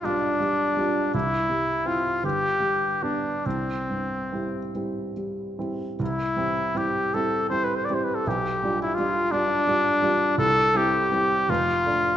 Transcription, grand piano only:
0.00 1.09 B1 soft
0.00 1.16 B2 soft
0.00 0.04 G3 soft
0.00 0.05 D4 soft
0.00 0.05 F4 soft
0.04 0.37 G3 soft
0.04 0.37 D4 soft
0.04 0.37 F4 soft
0.40 0.75 G3 soft
0.77 1.10 G3 soft
0.77 1.11 D4 soft
0.77 1.11 F4 soft
1.14 2.21 C2 soft
1.49 2.08 G3 soft
1.85 2.19 C4 soft
1.85 2.20 E4 soft
2.23 3.41 G1 soft
2.60 3.26 G3 soft
3.02 3.41 B3 soft
3.02 3.41 D4 soft
3.46 5.97 C2 soft
3.89 4.58 G2 soft
4.32 4.71 G3 soft
4.32 4.71 C4 soft
4.32 4.71 E4 soft
4.75 5.13 G3 soft
4.75 5.13 C4 soft
4.75 5.13 E4 soft
5.17 5.57 G3 soft
5.59 5.96 G3 soft
5.59 5.96 C4 soft
5.59 5.96 E4 soft
5.99 6.37 C2 soft
6.36 6.71 G3 soft
6.36 6.72 C4 soft
6.36 6.72 E4 soft
6.75 7.09 G3 soft
6.75 7.09 C4 soft
6.75 7.10 E4 soft
7.14 7.47 G3 soft
7.14 7.48 C4 soft
7.14 7.48 E4 soft
7.51 7.85 G3 soft
7.51 7.85 C4 soft
7.51 7.85 E4 soft
7.90 8.23 G3 soft
7.90 8.23 C4 soft
7.90 8.23 E4 soft
8.27 8.61 B1 soft
8.63 8.94 G3 soft
8.63 8.94 D4 soft
8.63 8.95 F4 soft
8.98 9.29 G3 soft
8.98 9.29 D4 soft
8.98 9.29 F4 soft
9.32 9.64 G3 soft
9.32 9.64 D4 soft
9.32 9.64 F4 soft
9.67 9.99 G3 soft
9.67 9.99 D4 soft
9.67 9.99 F4 soft
10.02 10.34 G3 soft
10.02 10.34 D4 soft
10.02 10.35 F4 soft
10.38 10.73 C2 medium
10.74 11.08 G3 soft
10.74 11.08 C4 soft
10.74 11.08 E4 soft
11.12 11.45 G3 soft
11.12 11.45 C4 soft
11.12 11.45 E4 soft
11.49 11.86 F1 medium
11.86 12.16 A3 soft
11.86 12.16 D4 soft

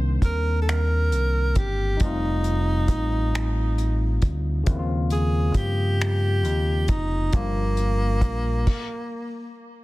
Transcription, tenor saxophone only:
0.24 0.58 A#4 medium
0.62 0.70 A4 medium
0.69 1.58 A#4 medium
1.57 2.04 G4 medium
2.03 4.24 D#4 medium
5.12 5.58 G#4 medium
5.56 6.91 G4 medium
6.89 7.36 D#4 medium
7.35 9.57 A#3 medium

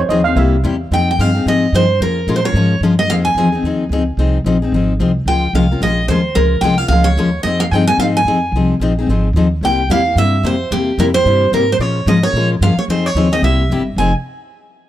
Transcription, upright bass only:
0.09 0.35 D#2 medium
0.36 0.63 C2 loud
0.64 0.90 E2 medium
0.91 1.18 F2 medium
1.18 1.45 G2 medium
1.46 1.72 G#2 medium
1.72 1.99 G2 medium
2.00 2.26 F2 medium
2.27 2.53 A#2 medium
2.54 2.80 G#2 medium
2.81 3.08 G2 medium
3.08 3.34 F2 medium
3.35 3.62 E2 medium
3.63 3.89 D#2 medium
3.89 4.17 C#2 medium
4.17 4.44 C2 medium
4.44 4.71 A#1 medium
4.72 4.99 G#1 medium
5.00 5.25 C2 medium
5.26 5.53 C#2 medium
5.53 5.80 C2 medium
5.81 6.07 A#1 medium
6.08 6.35 D#2 medium
6.36 6.61 C#2 medium
6.61 6.88 C2 medium
6.89 7.16 C#2 medium
7.17 7.44 D#2 medium
7.44 7.71 F2 medium
7.71 7.97 G2 medium
7.98 8.24 G#2 medium
8.25 8.51 F2 medium
8.52 8.79 C2 medium
8.80 9.06 A#1 medium
9.07 9.33 G#1 medium
9.33 9.61 D#2 medium
9.61 9.88 C2 medium
9.89 10.15 E2 medium
10.16 10.43 G2 medium
10.43 10.70 F2 medium
10.71 10.97 E2 medium
10.98 11.24 F2 medium
11.25 11.51 G2 medium
11.52 11.78 G#2 medium
11.79 12.06 A#2 medium
12.06 12.32 G#2 medium
12.33 12.60 A#2 medium
12.61 12.76 G2 medium
12.77 muted upright bass stroke soft
12.88 13.14 F2 medium
13.15 13.41 D#2 medium
13.42 13.69 C2 medium
13.70 13.96 G1 medium
13.96 14.12 F1 medium

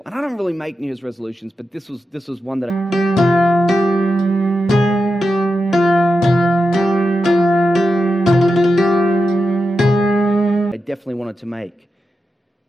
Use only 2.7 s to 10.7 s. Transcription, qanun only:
2.70 2.92 G4 medium
2.92 3.68 G4 medium
3.18 4.53 F4 medium
3.69 4.77 G4 medium
4.71 5.27 G#4 medium
5.21 6.47 G4 medium
5.73 6.24 F4 medium
6.24 7.25 F4 medium
6.74 7.75 G4 medium
7.25 8.25 F4 medium
7.75 8.77 G4 medium
8.26 8.32 F4 medium
8.32 8.40 F4 medium
8.41 8.48 F4 medium
8.48 8.55 F4 medium
8.56 8.63 F4 medium
8.64 9.98 F4 medium
8.77 9.85 G4 medium
9.79 10.72 G#4 medium

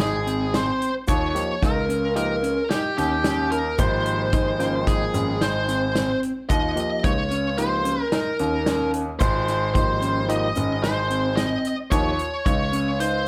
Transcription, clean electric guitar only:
0.00 0.17 D#4 medium
0.26 0.44 C4 medium
0.53 0.90 C4 medium
1.07 1.44 F4 medium
1.62 1.80 D#4 medium
1.89 2.07 C#4 medium
2.16 2.34 D#4 medium
2.43 2.61 C#4 medium
2.71 2.88 D#4 medium
2.98 3.15 C#4 medium
3.24 3.60 C#4 medium
3.79 4.15 F4 medium
4.33 4.51 D#4 medium
4.59 4.78 C#4 medium
4.87 5.05 D#4 medium
5.14 5.32 C#4 medium
5.41 5.59 D#4 medium
5.68 5.86 C4 medium
5.95 6.31 C4 medium
6.50 6.86 F4 medium
7.04 7.22 D#4 medium
7.30 7.49 C#4 medium
7.58 7.76 D#4 medium
7.85 8.03 C#4 medium
8.12 8.30 D#4 medium
8.40 8.57 C#4 medium
8.67 9.03 C#4 medium
9.20 9.56 F4 medium
9.75 9.93 D#4 medium
10.02 10.20 C#4 medium
10.29 10.47 D#4 medium
10.56 10.74 C#4 medium
10.83 11.01 D#4 medium
11.10 11.28 C4 medium
11.37 11.73 C4 medium
11.92 12.28 F4 medium
12.46 12.64 D#4 medium
12.73 12.91 C#4 medium
13.00 13.18 D#4 medium

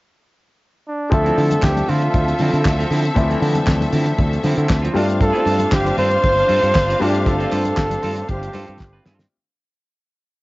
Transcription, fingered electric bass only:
1.12 1.30 D2 loud
1.38 1.56 D3 loud
1.63 1.81 D2 loud
1.89 2.07 D3 medium
2.14 2.32 D2 loud
2.40 2.49 D3 medium
2.53 2.62 D3 medium
2.66 2.83 D2 medium
2.91 3.09 D3 medium
3.17 3.34 D2 loud
3.42 3.60 D3 medium
3.67 3.85 D2 medium
3.93 4.11 D3 medium
4.19 4.37 D2 medium
4.44 4.54 D3 medium
4.58 4.66 D3 loud
4.70 4.88 D2 medium
4.95 5.31 G2 medium
5.46 5.64 G2 medium
5.72 5.90 G1 loud
5.98 6.16 G2 medium
6.24 6.42 G1 medium
6.49 6.59 G2 medium
6.63 6.71 G2 medium
6.75 6.93 G1 loud
7.01 7.28 G2 medium
7.26 7.44 G1 medium
7.52 7.70 G2 loud
7.78 7.96 G1 medium
8.03 8.21 G2 medium
8.29 8.47 G1 medium
8.55 8.64 G2 medium
8.69 8.77 G2 medium
8.81 8.99 G1 loud
9.06 9.24 G2 loud

